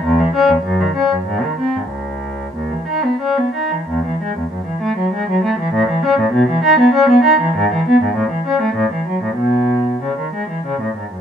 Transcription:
0.04 0.18 E2 medium
0.20 0.34 E3 medium
0.35 0.49 C#4 medium
0.49 0.64 E2 medium
0.63 0.78 F#2 medium
0.81 0.95 D#3 medium
0.95 1.10 C#4 medium
1.12 1.26 F#2 medium
1.25 1.41 G#2 medium
1.43 1.58 D#3 medium
1.60 1.74 C4 medium
1.76 1.91 G#2 soft
1.90 2.54 C#2 soft
2.55 2.71 D#2 soft
2.71 2.87 E3 soft
2.88 3.03 D#4 soft
3.04 3.20 B3 soft
3.21 3.37 C#4 soft
3.38 3.54 B3 soft
3.55 3.71 D#4 soft
3.71 3.88 E3 soft
3.89 4.05 E2 medium
4.06 4.21 E3 soft
4.23 4.37 G#3 medium
4.38 4.52 E2 soft
4.52 4.67 F#2 medium
4.66 4.82 E3 medium
4.82 4.98 A3 medium
4.98 5.13 F#3 medium
5.13 5.29 G#3 medium
5.30 5.44 F#3 medium
5.44 5.59 A3 medium
5.59 5.74 E3 medium
5.74 5.89 A2 medium
5.89 6.04 E3 medium
6.05 6.19 C#4 medium
6.20 6.34 A2 medium
6.33 6.48 B2 medium
6.49 6.64 E3 medium
6.64 6.78 D#4 medium
6.80 6.94 B3 medium
6.94 7.08 C#4 medium
7.09 7.24 B3 medium
7.24 7.38 D#4 medium
7.40 7.55 E3 medium
7.57 7.71 G#2 medium
7.72 7.86 E3 medium
7.88 8.01 B3 medium
8.03 8.16 G#2 medium
8.16 8.30 A2 medium
8.31 8.45 E3 medium
8.47 8.61 C#4 medium
8.62 8.76 A3 medium
8.75 8.90 A2 medium
8.92 9.06 E3 medium
9.08 9.22 F#3 soft
9.23 9.38 A2 soft
9.37 10.00 B2 medium
10.02 10.17 C#3 medium
10.18 10.33 D#3 soft
10.34 10.49 G#3 soft
10.50 10.64 E3 soft
10.66 10.80 C#3 soft
10.81 10.96 A2 soft
10.97 11.11 G#2 soft
11.12 11.20 F#2 soft

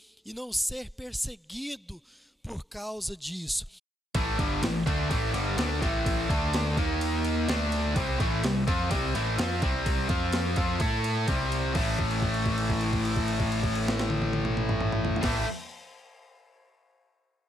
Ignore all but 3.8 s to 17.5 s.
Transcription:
4.15 4.36 A1 medium
4.15 4.37 A2 medium
4.15 4.38 E3 loud
4.15 4.38 A3 loud
4.15 kick loud
4.15 ride loud
4.39 4.60 G1 medium
4.39 4.61 G2 medium
4.39 4.61 D3 medium
4.39 4.61 G3 loud
4.39 kick loud
4.39 ride medium
4.62 4.84 A1 medium
4.62 4.81 A2 medium
4.62 4.81 E3 medium
4.62 snare loud
4.62 ride loud
4.86 5.08 D2 medium
4.86 5.09 D3 medium
4.86 5.09 A3 loud
4.86 5.09 D4 loud
4.86 kick loud
4.86 ride medium
5.10 5.32 A1 loud
5.10 5.32 A2 medium
5.10 5.33 E3 medium
5.10 5.33 A3 loud
5.10 kick loud
5.10 ride loud
5.33 5.55 G1 medium
5.33 5.56 G2 medium
5.33 5.56 D3 medium
5.33 5.57 G3 medium
5.33 ride medium
5.57 5.79 D2 loud
5.57 5.80 D3 medium
5.57 5.80 A3 loud
5.57 5.81 D4 medium
5.57 snare loud
5.57 ride loud
5.82 6.26 A1 loud
5.82 6.28 A2 medium
5.82 6.28 E3 medium
5.82 6.28 A3 loud
5.82 kick loud
5.82 ride medium
6.06 kick loud
6.06 ride loud
6.30 6.73 D2 medium
6.30 6.76 D3 medium
6.30 6.76 A3 medium
6.30 6.76 D4 medium
6.30 kick loud
6.30 ride medium
6.53 snare loud
6.53 ride medium
6.77 7.44 D#2 medium
6.77 7.48 D#3 medium
6.77 7.48 A#3 loud
6.77 7.48 D#4 loud
6.77 kick loud
6.77 ride medium
7.01 ride medium
7.24 ride medium
7.48 7.92 D2 loud
7.48 7.95 D3 medium
7.48 7.96 A3 medium
7.48 7.96 D4 loud
7.48 snare loud
7.48 ride loud
7.72 ride medium
7.96 8.18 C2 loud
7.96 8.19 C3 loud
7.96 8.19 G3 loud
7.96 8.19 C4 loud
7.96 kick loud
7.96 ride loud
8.19 8.42 A1 loud
8.19 8.42 A2 medium
8.19 8.43 E3 medium
8.19 8.43 A3 loud
8.19 kick loud
8.19 ride medium
8.43 8.66 C2 medium
8.43 8.62 C3 medium
8.43 8.62 G3 medium
8.43 snare loud
8.43 ride medium
8.67 8.90 F2 loud
8.67 8.90 F3 loud
8.67 8.90 C4 loud
8.67 8.90 F4 loud
8.67 kick loud
8.67 ride medium
8.90 9.13 C2 medium
8.90 9.14 C3 loud
8.90 9.14 G3 loud
8.90 9.14 C4 loud
8.90 kick loud
8.90 ride loud
9.15 9.37 A1 medium
9.15 9.38 A2 medium
9.15 9.38 E3 loud
9.15 9.38 A3 loud
9.15 ride medium
9.38 9.61 F2 loud
9.38 9.62 F3 loud
9.38 9.62 C4 loud
9.38 9.62 F4 loud
9.38 snare loud
9.38 ride loud
9.62 10.07 C2 loud
9.62 10.09 C3 medium
9.62 10.09 G3 medium
9.62 10.09 C4 loud
9.62 kick loud
9.62 ride medium
9.86 kick loud
9.86 ride loud
10.09 10.54 F2 medium
10.09 10.56 F3 medium
10.09 10.56 C4 loud
10.09 10.56 F4 medium
10.09 kick loud
10.09 ride medium
10.32 snare loud
10.32 ride loud
10.56 10.79 F2 loud
10.56 10.80 F3 medium
10.56 10.80 C4 loud
10.56 10.80 F4 loud
10.56 kick loud
10.56 ride medium
10.80 11.25 A2 medium
10.80 11.27 A3 medium
10.80 11.28 E4 medium
10.80 11.28 A4 loud
10.80 kick loud
10.80 ride medium
11.04 ride medium
11.28 11.72 C2 medium
11.28 11.74 C3 medium
11.28 11.75 G3 medium
11.28 11.75 C4 loud
11.28 kick loud
11.28 ride loud
11.52 ride medium
11.74 15.13 A1 loud
11.74 15.21 A2 medium
11.74 15.23 E3 medium
11.74 15.25 A3 loud
11.74 kick loud
11.74 crash medium
11.98 kick medium
11.98 crash soft
12.11 crash soft
12.22 kick medium
12.22 crash soft
12.34 crash soft
12.46 kick medium
12.46 crash soft
12.58 crash medium
12.69 kick medium
12.69 crash soft
12.81 crash soft
12.93 kick medium
12.93 crash soft
13.05 crash medium
13.16 kick medium
13.16 crash soft
13.28 crash medium
13.40 kick medium
13.40 crash soft
13.52 crash medium
13.63 kick medium
13.63 crash medium
13.75 crash medium
13.88 snare medium
13.99 snare medium
14.10 high tom medium
14.22 high tom medium
14.33 high tom medium
14.45 mid tom loud
14.57 mid tom loud
14.69 mid tom loud
14.81 mid tom loud
14.92 mid tom loud
15.05 floor tom loud
15.16 floor tom loud
15.21 15.43 A1 loud
15.21 15.43 A2 medium
15.21 15.44 E3 medium
15.21 kick loud
15.21 snare loud
15.21 crash loud
15.26 15.45 A3 loud

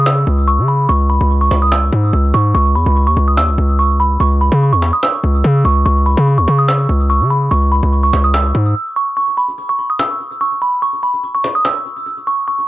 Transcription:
0.00 0.25 C#3 loud
0.06 0.45 E6 medium
0.06 cajon slap loud
0.17 cajon slap soft
0.27 0.60 C#2 loud
0.27 cajon slap soft
0.38 cajon slap soft
0.48 0.67 C#6 medium
0.48 cajon slap soft
0.59 0.88 C#3 loud
0.59 cajon slap soft
0.68 0.87 B5 medium
0.68 cajon slap soft
0.89 1.19 C#2 loud
0.89 1.08 C#6 medium
0.89 cajon slap soft
1.00 cajon slap soft
1.10 1.39 B5 medium
1.10 cajon slap soft
1.21 1.50 C#2 loud
1.21 cajon slap soft
1.30 cajon slap soft
1.41 1.60 C#6 medium
1.41 cajon slap soft
1.51 1.91 C#2 loud
1.51 cajon slap medium
1.62 1.71 D#6 medium
1.72 2.30 E6 medium
1.72 cajon slap loud
1.83 cajon slap soft
1.92 2.12 G#2 loud
1.92 cajon slap soft
2.04 cajon slap soft
2.13 2.33 C#2 loud
2.13 cajon slap soft
2.24 cajon slap soft
2.34 2.54 G#2 loud
2.34 2.53 C#6 medium
2.34 cajon slap soft
2.55 2.77 C#2 loud
2.55 2.74 C#6 medium
2.55 cajon slap soft
2.66 cajon slap soft
2.75 2.86 E2 loud
2.75 3.05 B5 medium
2.75 cajon slap soft
2.86 3.09 C#2 loud
2.86 cajon slap soft
2.96 cajon slap soft
3.07 3.16 D#2 loud
3.07 3.26 C#6 medium
3.07 cajon slap soft
3.17 3.39 C#2 loud
3.17 cajon slap soft
3.28 3.37 D#6 medium
3.37 3.50 D#2 medium
3.37 3.76 E6 loud
3.37 cajon slap loud
3.48 3.58 C#2 loud
3.48 cajon slap soft
3.58 4.18 C#2 loud
3.58 cajon slap soft
3.69 cajon slap soft
3.79 3.98 C#6 medium
3.79 cajon slap medium
3.90 cajon slap soft
4.00 4.19 B5 medium
4.00 cajon slap soft
4.20 4.51 C#2 loud
4.20 4.39 C#6 medium
4.20 cajon slap soft
4.31 cajon slap soft
4.41 4.71 B5 medium
4.41 cajon slap soft
4.52 4.74 C#3 loud
4.52 cajon slap soft
4.62 cajon slap soft
4.72 4.92 E2 loud
4.72 4.91 C#6 medium
4.72 cajon slap soft
4.82 cajon slap medium
4.93 5.02 D#6 medium
5.03 5.61 E6 medium
5.03 cajon slap loud
5.14 cajon slap soft
5.24 5.43 C#2 loud
5.24 cajon slap soft
5.35 cajon slap soft
5.44 5.64 C#3 loud
5.44 cajon slap soft
5.55 cajon slap soft
5.65 5.85 C#2 loud
5.65 5.84 C#6 medium
5.65 cajon slap soft
5.86 6.16 C#2 loud
5.86 6.04 C#6 medium
5.86 cajon slap soft
5.97 cajon slap soft
6.06 6.36 B5 medium
6.06 cajon slap soft
6.17 6.39 C#3 loud
6.17 cajon slap soft
6.27 cajon slap soft
6.38 6.47 D#2 loud
6.38 6.57 C#6 medium
6.38 cajon slap soft
6.48 6.87 C#3 loud
6.48 cajon slap soft
6.59 6.68 D#6 medium
6.68 7.07 E6 medium
6.68 cajon slap loud
6.80 cajon slap soft
6.89 7.22 C#2 loud
6.89 cajon slap soft
7.00 cajon slap soft
7.10 7.29 C#6 medium
7.10 cajon slap soft
7.21 7.50 C#3 loud
7.21 cajon slap soft
7.30 7.49 B5 medium
7.30 cajon slap soft
7.51 7.82 C#2 loud
7.51 7.70 C#6 medium
7.51 cajon slap soft
7.62 cajon slap soft
7.72 8.02 B5 medium
7.72 cajon slap soft
7.83 8.12 C#2 loud
7.83 cajon slap soft
7.93 cajon slap soft
8.03 8.22 C#6 medium
8.03 cajon slap soft
8.13 8.53 C#2 loud
8.13 cajon slap medium
8.24 8.33 D#6 medium
8.34 8.92 E6 medium
8.34 cajon slap loud
8.45 cajon slap soft
8.55 8.75 G#2 loud
8.55 cajon slap soft
8.66 cajon slap soft
8.96 9.15 C#6 medium
9.17 9.36 C#6 medium
9.17 cajon slap soft
9.28 cajon slap soft
9.37 9.67 B5 medium
9.37 cajon slap soft
9.48 cajon slap soft
9.58 cajon slap soft
9.69 9.88 C#6 medium
9.69 cajon slap soft
9.79 cajon slap soft
9.90 9.99 D#6 medium
9.99 10.38 E6 medium
9.99 cajon slap loud
10.10 cajon slap soft
10.20 cajon slap soft
10.31 cajon slap soft
10.41 10.60 C#6 medium
10.41 cajon slap soft
10.52 cajon slap soft
10.62 10.81 B5 medium
10.62 cajon slap soft
10.82 11.01 C#6 medium
10.82 cajon slap soft
10.93 cajon slap soft
11.03 11.33 B5 medium
11.03 cajon slap soft
11.14 cajon slap soft
11.24 cajon slap soft
11.35 11.54 C#6 medium
11.35 cajon slap soft
11.44 cajon slap medium
11.55 11.64 D#6 medium
11.65 12.23 E6 medium
11.65 cajon slap loud
11.76 cajon slap soft
11.86 cajon slap soft
11.97 cajon slap soft
12.06 cajon slap soft
12.17 cajon slap soft
12.27 12.46 C#6 medium
12.27 cajon slap soft
12.48 12.67 C#6 medium
12.48 cajon slap soft
12.59 cajon slap soft

